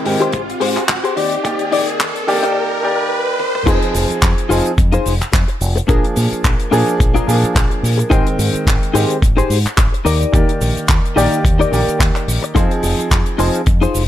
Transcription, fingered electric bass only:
0.06 0.15 G#2 medium
0.33 0.52 G#1 medium
0.61 0.76 G#2 medium
0.77 muted fingered electric bass stroke soft
0.89 0.99 G#1 medium
1.17 1.35 D#2 medium
1.45 1.54 D#2 medium
1.72 1.82 A#1 medium
2.00 2.10 D#2 loud
2.28 2.37 A#1 medium
3.67 3.76 F2 medium
3.95 4.04 F1 medium
4.10 muted fingered electric bass stroke soft
4.22 4.32 F2 loud
4.50 4.60 F1 medium
4.78 4.96 F2 medium
5.06 5.21 F1 medium
5.21 muted fingered electric bass stroke soft
5.33 5.43 F2 medium
5.61 5.79 F1 medium
5.89 5.98 A#1 medium
6.17 6.26 A#2 medium
6.32 muted fingered electric bass stroke soft
6.45 6.54 A#1 loud
6.72 6.82 A#2 medium
7.00 7.18 A#1 medium
7.28 7.43 A#2 medium
7.43 muted fingered electric bass stroke soft
7.56 7.65 A#1 loud
7.83 8.02 A#2 medium
8.11 8.21 G#1 loud
8.39 8.48 G#2 medium
8.54 muted fingered electric bass stroke soft
8.67 8.76 G#1 loud
8.94 9.04 G#2 medium
9.22 9.41 G#1 medium
9.50 9.65 G#2 medium
9.65 muted fingered electric bass stroke soft
9.78 9.87 G#1 medium
10.05 10.24 D#2 medium
10.34 10.43 D#2 loud
10.61 10.71 A#1 medium
10.77 muted fingered electric bass stroke soft
10.89 10.99 D#2 loud
11.17 11.26 A#1 medium
11.45 11.63 D#2 medium
11.72 11.82 A#1 medium
11.88 muted fingered electric bass stroke soft
12.00 12.10 D#2 medium
12.28 12.37 A#1 medium
12.56 12.65 F2 medium
12.83 12.93 F1 medium
12.99 muted fingered electric bass stroke soft
13.11 13.21 F2 loud
13.39 13.49 F1 medium
13.67 13.85 F2 medium
13.95 14.07 F1 medium

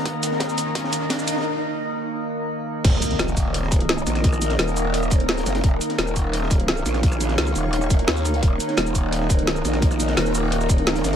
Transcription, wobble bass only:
2.85 3.01 D#1 medium
3.19 4.05 D#1 loud
4.07 4.58 A#1 loud
4.59 5.20 D#1 loud
5.20 5.45 D1 loud
5.46 5.62 F#1 loud
5.64 5.80 D#1 medium
5.98 6.84 D#1 loud
6.86 7.37 A#1 loud
7.38 7.54 C#2 loud
7.55 8.06 D#1 medium
8.08 8.41 D#2 loud
8.43 8.59 D#1 medium
8.78 9.63 D#1 loud
9.65 10.16 A#1 medium
10.17 10.78 D#1 loud
10.78 11.03 D1 loud
11.04 11.15 F#1 loud

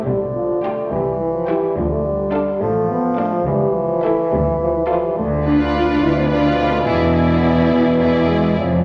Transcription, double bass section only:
0.06 0.75 B1 medium
0.92 1.61 C2 medium
1.77 2.45 D2 medium
2.62 3.31 A1 medium
3.47 4.16 C#2 medium
4.33 5.01 D2 medium
5.18 5.93 D2 medium
6.03 6.77 D2 medium
6.87 7.62 E1 medium
7.72 8.48 E1 medium
8.59 8.84 F1 medium

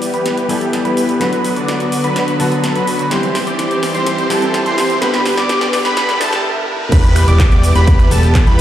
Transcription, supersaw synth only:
0.00 0.11 E3 medium
0.00 0.11 G3 medium
0.00 0.11 B3 medium
0.00 0.11 G4 medium
0.00 0.11 D5 medium
0.14 0.47 E3 medium
0.14 0.47 G3 medium
0.14 0.47 B3 medium
0.14 0.47 G4 medium
0.14 0.47 B4 loud
0.49 0.82 E3 medium
0.49 0.82 G3 medium
0.49 0.82 B3 medium
0.49 0.82 G4 medium
0.49 0.82 A4 medium
0.85 1.18 E3 loud
0.85 1.18 G3 medium
0.85 1.18 B3 medium
0.85 1.18 G4 medium
0.85 1.18 B4 loud
1.21 1.54 D3 medium
1.21 1.54 F#3 medium
1.21 1.54 B3 medium
1.21 1.54 F#4 medium
1.21 1.54 B4 loud
1.56 2.01 D3 medium
1.56 2.01 F#3 medium
1.56 2.01 B3 medium
1.56 2.01 F#4 medium
1.56 2.01 D5 medium
2.04 2.37 D3 loud
2.04 2.37 F#3 medium
2.04 2.37 B3 medium
2.04 2.37 F#4 medium
2.04 2.37 B4 loud
2.40 2.73 D3 medium
2.40 2.73 F#3 medium
2.40 2.73 B3 medium
2.40 2.73 F#4 medium
2.40 2.73 A4 medium
2.76 3.08 D3 medium
2.76 3.08 F#3 medium
2.76 3.08 B3 medium
2.76 3.08 F#4 medium
2.76 3.08 B4 loud
3.11 3.44 E3 medium
3.11 3.44 G3 medium
3.11 3.44 C4 medium
3.11 3.44 G4 medium
3.11 3.44 C5 loud
3.47 3.92 E3 medium
3.47 3.92 G3 medium
3.47 3.92 C4 medium
3.47 3.92 G4 medium
3.47 3.92 D5 medium
3.95 4.27 E3 medium
3.95 4.27 G3 medium
3.95 4.27 C4 medium
3.95 4.27 G4 medium
3.95 4.27 C5 loud
4.30 4.63 E3 medium
4.30 4.63 G3 medium
4.30 4.63 C4 medium
4.30 4.63 G4 medium
4.30 4.63 A4 medium
4.66 4.99 E3 medium
4.66 4.99 G3 medium
4.66 4.99 C4 medium
4.66 4.99 G4 medium
4.66 4.99 C5 loud
5.02 5.35 D3 medium
5.02 5.35 G3 medium
5.02 5.35 B3 medium
5.02 5.35 G4 medium
5.02 5.35 B4 loud
5.37 5.82 D3 medium
5.37 5.82 G3 medium
5.37 5.82 B3 medium
5.37 5.82 G4 medium
5.37 5.82 D5 medium
5.85 6.18 D3 loud
5.85 6.18 G3 medium
5.85 6.18 B3 medium
5.85 6.18 G4 medium
5.85 6.18 B4 loud
6.21 6.42 D3 medium
6.21 6.42 G3 medium
6.21 6.42 B3 medium
6.21 6.42 G4 medium
6.21 6.42 A4 loud
6.92 7.25 E3 medium
6.92 7.25 G3 medium
6.92 7.25 B3 medium
6.92 7.25 G4 medium
6.92 7.25 B4 loud
7.28 7.73 E3 medium
7.28 7.73 G3 medium
7.28 7.73 B3 medium
7.28 7.73 G4 medium
7.28 7.73 D5 medium
7.76 8.08 E3 loud
7.76 8.08 G3 medium
7.76 8.08 B3 medium
7.76 8.08 G4 medium
7.76 8.08 B4 loud
8.11 8.44 E3 medium
8.11 8.44 G3 medium
8.11 8.44 B3 medium
8.11 8.44 G4 medium
8.11 8.44 A4 medium
8.47 8.60 E3 medium
8.47 8.60 G3 medium
8.47 8.60 B3 medium
8.47 8.60 G4 medium
8.47 8.60 B4 loud

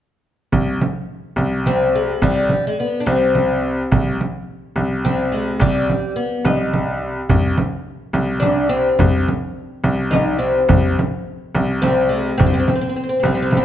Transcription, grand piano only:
0.52 0.77 C2 medium
1.36 2.10 C2 medium
2.22 2.46 C2 medium
3.07 3.80 C2 medium
3.92 4.16 C2 medium
4.76 5.49 C2 medium
5.59 5.85 C2 medium
6.45 7.18 C2 medium
7.30 7.54 C2 medium
8.13 8.87 C2 medium
8.99 9.24 C2 medium
9.84 10.57 C2 medium
10.69 10.93 C2 medium
11.54 12.27 C2 medium
12.39 12.63 C2 medium
13.23 13.64 C2 medium

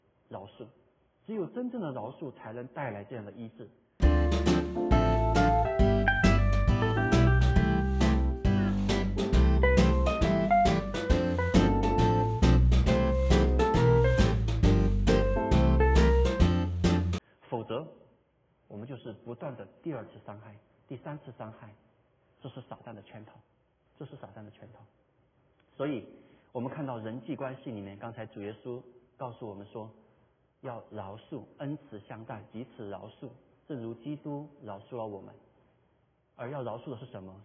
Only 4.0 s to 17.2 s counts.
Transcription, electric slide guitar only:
4.03 4.87 F4 medium
4.03 4.87 D5 medium
4.92 5.32 A4 medium
4.92 5.35 E5 loud
5.36 5.62 A4 medium
5.36 5.65 F5 medium
5.65 6.05 G4 medium
5.65 6.06 E5 medium
9.63 9.77 B4 medium
9.80 10.07 C5 medium
10.07 10.21 D#5 medium
10.25 10.50 E5 medium
10.51 10.65 F5 loud
10.68 10.95 D5 medium
10.94 11.12 B4 medium
11.12 11.38 C5 medium
11.39 11.53 B4 medium
11.56 11.82 A4 medium
11.83 12.38 A4 medium
12.88 13.56 C5 medium
13.59 13.74 A4 medium
13.77 14.04 A#4 medium
14.04 14.19 C5 loud
15.09 15.77 C5 medium
15.80 15.95 A4 medium
15.97 16.24 A#4 medium
16.25 16.40 C5 medium

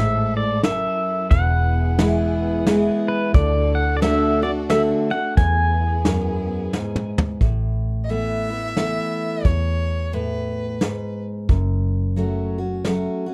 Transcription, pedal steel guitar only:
0.00 0.36 E5 medium
0.37 0.64 D5 medium
0.64 1.28 E5 medium
1.31 3.13 F#5 loud
3.08 3.33 B4 medium
3.34 3.77 D5 loud
3.75 3.95 F#5 loud
3.97 4.02 D5 medium
4.02 4.43 E5 loud
4.43 4.50 D5 loud
4.70 4.81 E5 loud
5.11 5.37 F#5 loud
5.37 7.10 G#5 loud

